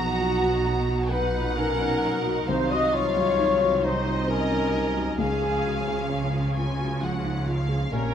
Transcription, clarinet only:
0.00 1.12 B3 medium
1.11 1.59 D#4 medium
1.58 2.21 C#4 medium
2.49 2.73 D#4 medium
2.72 2.95 F#4 medium
2.93 3.86 F4 medium
3.85 4.30 D#4 medium
4.31 5.19 C#4 medium
5.20 6.54 C#4 medium
7.92 8.14 C#4 medium

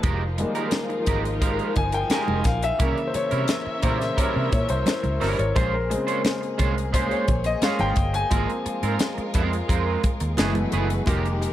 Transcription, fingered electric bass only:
0.04 0.43 F1 medium
1.08 1.60 G#1 medium
1.77 2.03 G1 medium
2.29 2.42 F1 medium
2.45 2.71 A#1 medium
2.80 2.93 C2 loud
3.15 muted fingered electric bass stroke soft
3.32 3.45 C3 medium
3.67 muted fingered electric bass stroke soft
3.84 4.10 A#2 medium
4.36 4.49 C3 medium
4.53 4.66 A#2 medium
4.70 4.83 C2 medium
5.05 5.18 C#2 medium
5.22 5.35 G1 medium
5.39 5.52 G#1 medium
5.56 5.95 A#1 medium
6.60 7.12 C2 medium
7.29 7.55 A#1 medium
7.81 7.93 G#1 medium
7.97 8.23 G1 medium
8.32 8.45 G#1 medium
8.66 muted fingered electric bass stroke soft
8.83 8.96 G#2 medium
9.18 muted fingered electric bass stroke soft
9.35 9.61 F2 medium
9.70 9.96 F2 loud
10.21 10.34 D#2 medium
10.39 10.65 F#1 medium
10.73 10.99 F#1 medium
11.07 11.46 F1 medium

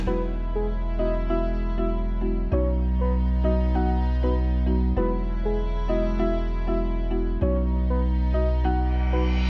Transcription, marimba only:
0.07 0.93 G#3 medium
0.07 0.93 B3 medium
0.07 0.93 E4 medium
0.07 0.93 F#4 loud
0.99 1.27 G#3 medium
0.99 1.27 B3 medium
0.99 1.27 E4 medium
0.99 1.28 F#4 medium
1.29 1.73 G#3 medium
1.29 1.74 B3 medium
1.29 1.74 E4 medium
1.29 1.74 F#4 loud
1.78 2.18 G#3 medium
1.78 2.18 B3 medium
1.78 2.18 E4 medium
1.78 2.18 F#4 medium
2.21 2.50 G#3 medium
2.21 2.50 B3 medium
2.21 2.50 E4 medium
2.21 2.50 F#4 medium
2.52 3.37 F#3 medium
2.52 3.38 B3 medium
2.52 3.38 D#4 medium
2.52 3.38 F#4 loud
3.44 3.72 F#3 medium
3.44 3.72 B3 medium
3.44 3.72 D#4 medium
3.44 3.72 F#4 medium
3.75 4.19 F#3 medium
3.75 4.19 B3 medium
3.75 4.19 D#4 medium
3.75 4.19 F#4 loud
4.23 4.44 F#3 medium
4.23 4.44 B3 medium
4.23 4.44 D#4 medium
4.23 4.44 F#4 medium
4.66 4.90 F#3 medium
4.66 4.90 B3 medium
4.66 4.90 D#4 medium
4.66 4.90 F#4 medium
4.97 5.82 G#3 medium
4.97 5.83 B3 medium
4.97 5.83 E4 medium
4.97 5.83 F#4 loud
5.88 6.17 G#3 medium
5.88 6.17 B3 medium
5.88 6.17 E4 medium
5.88 6.17 F#4 medium
6.19 6.63 G#3 medium
6.19 6.63 B3 medium
6.19 6.63 E4 medium
6.19 6.64 F#4 loud
6.67 7.08 G#3 medium
6.67 7.08 B3 medium
6.67 7.08 E4 medium
6.67 7.08 F#4 medium
7.10 7.39 G#3 medium
7.10 7.39 B3 medium
7.10 7.40 E4 medium
7.10 7.40 F#4 medium
7.41 8.27 F#3 medium
7.41 8.27 B3 medium
7.41 8.27 D#4 medium
7.41 8.27 F#4 loud
8.34 8.62 F#3 medium
8.34 8.62 B3 medium
8.34 8.62 D#4 medium
8.34 8.62 F#4 medium
8.64 9.08 F#3 medium
8.64 9.08 B3 medium
8.64 9.08 D#4 medium
8.64 9.09 F#4 loud
9.13 9.34 F#3 medium
9.13 9.34 B3 medium
9.13 9.34 D#4 medium
9.13 9.34 F#4 medium

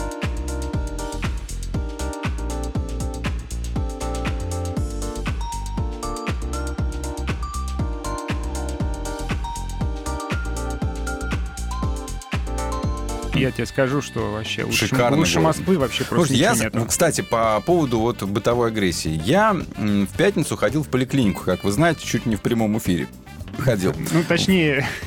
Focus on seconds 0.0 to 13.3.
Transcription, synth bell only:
5.41 5.58 A#5 medium
6.03 6.12 D6 medium
6.16 6.24 D6 medium
6.53 6.72 F6 medium
7.43 7.50 D6 medium
7.54 7.63 D6 medium
8.04 8.55 C6 medium
9.44 9.62 A#5 medium
10.06 10.15 D6 medium
10.20 10.27 D6 medium
10.31 10.50 F6 medium
11.07 11.16 F6 medium
11.21 11.28 F6 medium
11.71 12.22 C6 medium
12.72 12.79 C6 medium
12.83 12.92 C6 medium

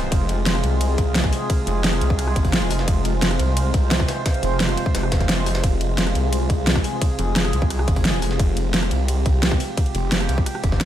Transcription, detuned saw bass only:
0.00 0.11 F1 loud
0.12 0.28 F1 loud
0.29 0.62 F1 loud
0.64 0.97 C2 loud
0.98 1.31 C2 loud
1.67 2.00 F1 loud
2.02 2.35 C2 loud
2.36 2.69 G#1 loud
2.71 2.86 F1 loud
2.88 3.04 F1 loud
3.05 3.38 F1 loud
3.40 3.73 C2 loud
3.74 4.07 C2 loud
4.43 4.76 F1 loud
4.95 5.28 F1 loud
5.29 5.62 F1 loud
5.64 5.79 F1 loud
5.81 6.14 F1 loud
6.15 6.48 C2 loud
6.50 6.83 C2 loud
7.19 7.52 F1 loud
7.53 7.86 C2 loud
7.88 8.21 G#1 loud
8.22 8.38 F1 loud
8.40 8.55 F1 loud
8.57 8.90 F1 loud
8.91 9.24 C2 loud
9.26 9.59 C2 loud
9.95 10.28 F1 medium
10.29 10.45 C2 loud
10.64 10.85 F1 loud

